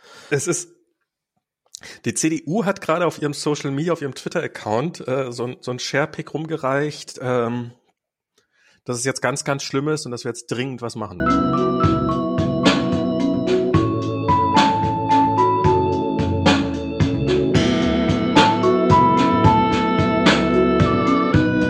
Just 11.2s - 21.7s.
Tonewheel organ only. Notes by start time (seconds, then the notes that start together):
Already playing: F#3 B3 E4
13.73 E3 A3 C#4
15.62 E3 A3 C#4
17.52 F#3 B3 E4
20.80 D5
21.32 F#3 B3 D#4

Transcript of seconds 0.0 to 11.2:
Es ist, die CDU hat gerade auf ihrem Social Media, auf ihrem Twitter-Account äh, so, so ein Sharepick rumgereicht, ähm, dass es jetzt ganz, ganz schlimm ist und dass wir jetzt dringend was machen